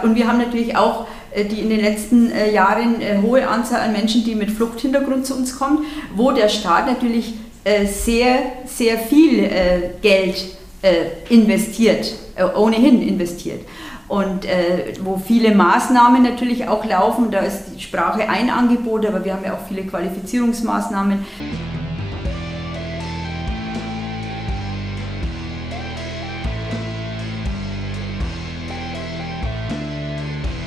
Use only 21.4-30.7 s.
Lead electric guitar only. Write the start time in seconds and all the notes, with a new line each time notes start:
22.26 D5
22.75 E5
23.00 A5
23.25 G5
25.72 G5
25.97 E5
26.23 G5
26.46 E5
26.70 E5
28.71 G5
28.94 E5
29.20 G5
29.46 E5
29.71 E5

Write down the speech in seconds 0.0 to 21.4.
Und wir haben natürlich auch äh, die in den letzten Jahren hohe Anzahl an Menschen, die mit Fluchthintergrund zu uns kommen, wo der Staat natürlich sehr, sehr viel Geld investiert, ohnehin investiert und äh, wo viele Maßnahmen natürlich auch laufen. Da ist die Sprache ein Angebot, aber wir haben ja auch viele Qualifizierungsmaßnahmen,